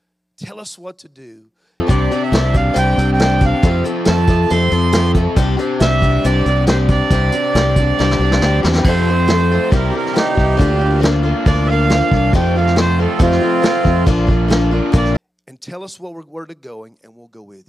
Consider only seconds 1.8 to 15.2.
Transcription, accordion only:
1.89 2.23 D5 medium
2.23 2.56 E5 medium
2.56 2.78 F5 medium
2.78 3.11 G5 loud
3.13 3.45 G5 loud
3.46 3.84 F5 medium
4.08 4.52 A5 medium
4.51 5.12 C6 loud
5.81 6.26 E5 loud
6.24 6.65 D5 loud
6.68 6.78 C5 medium
6.91 8.60 D5 loud
8.82 8.85 B4 medium
8.87 9.71 C5 loud
9.75 9.95 A#4 medium
9.96 10.16 A#4 medium
10.16 10.57 D#4 medium
10.16 11.01 G4 loud
11.46 11.68 D5 loud
11.67 11.69 E5 medium
11.67 12.33 F5 loud
12.36 12.56 G5 medium
12.56 12.77 F5 medium
12.80 13.00 C5 loud
13.01 13.21 A4 medium
13.21 14.04 C4 loud
13.21 14.05 F4 loud
14.97 15.16 D5 loud

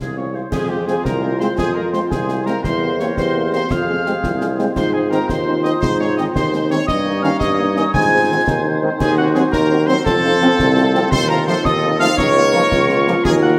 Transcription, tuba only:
0.00 0.43 C2 soft
0.52 0.96 F2 medium
1.04 1.44 C2 medium
1.57 2.02 F2 medium
2.11 2.55 C2 medium
2.64 3.09 E2 medium
3.18 3.62 E2 medium
3.70 4.15 F2 medium
4.23 4.67 C2 medium
4.76 5.20 G#2 medium
5.30 5.74 D#2 medium
5.82 6.27 G#2 medium
6.34 6.79 D#2 medium
6.88 7.32 G2 medium
7.41 7.85 G2 medium
7.94 8.38 G#2 medium
8.47 8.86 D#2 medium
8.99 9.44 D#2 medium
9.53 9.97 D#2 medium
10.05 10.50 F2 medium
10.59 11.03 C2 medium
11.12 11.56 D#2 medium
11.65 12.09 D#2 medium
12.18 12.63 C#2 medium
12.71 13.16 C#2 medium
13.25 13.58 D#2 loud

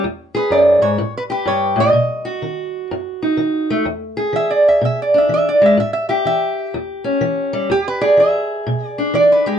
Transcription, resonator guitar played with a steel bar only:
0.37 0.53 B4 medium
0.52 0.82 D5 medium
0.82 1.13 C#5 medium
1.17 1.22 B4 medium
1.32 1.48 B4 medium
1.47 1.79 C#5 medium
1.80 3.35 D#5 loud
4.36 4.51 E5 medium
4.51 4.66 D5 medium
4.68 4.83 E5 medium
4.85 4.99 E5 loud
5.02 5.16 D5 medium
5.18 5.32 E5 medium
5.34 5.48 E5 medium
5.49 5.63 D5 medium
5.66 5.79 E5 medium
5.80 5.92 E5 medium
5.93 6.08 E5 loud
6.09 6.25 E5 medium
6.27 6.73 E5 medium
7.71 7.86 G4 medium
7.88 8.03 B4 loud
8.01 8.17 D5 medium
8.20 8.87 E5 medium
8.87 9.13 D5 medium
9.15 9.30 D5 medium
9.32 9.47 B4 medium
9.47 9.59 G4 medium

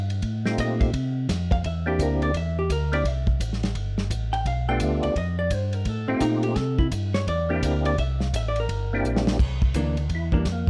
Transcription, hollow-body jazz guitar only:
0.60 0.80 D#5 medium
0.80 1.16 E5 loud
1.52 1.64 F5 loud
1.66 1.87 E5 loud
1.88 2.00 G4 medium
2.03 2.23 A#4 medium
2.23 2.35 D5 loud
2.37 2.58 E5 loud
2.59 2.70 G4 medium
2.72 2.93 A#4 medium
2.94 3.07 D5 medium
3.07 3.41 E5 medium
4.33 4.46 G5 loud
4.47 4.68 F5 medium
4.69 4.83 G5 loud
4.83 5.04 E5 loud
5.04 5.16 D5 loud
5.18 5.38 D#5 loud
5.39 5.54 D5 loud
5.54 5.74 C5 medium
5.74 5.89 A#4 medium
5.89 6.10 A4 medium
6.08 6.21 C4 medium
6.22 6.44 D#4 medium
6.44 6.57 G4 medium
6.57 6.79 A4 loud
6.79 6.87 E4 loud
7.14 7.27 C#5 loud
7.29 7.50 D5 loud
7.50 7.63 G4 medium
7.63 7.85 A#4 medium
7.86 7.98 D5 loud
7.99 8.21 E5 loud
8.21 8.33 F5 loud
8.36 8.46 E5 medium
8.48 8.58 D5 medium
8.60 9.09 A#4 medium
9.76 9.95 E3 medium
9.76 9.96 A#3 medium
9.76 9.96 D4 medium
10.33 10.44 E3 medium
10.33 10.45 A#3 medium
10.33 10.45 D4 medium

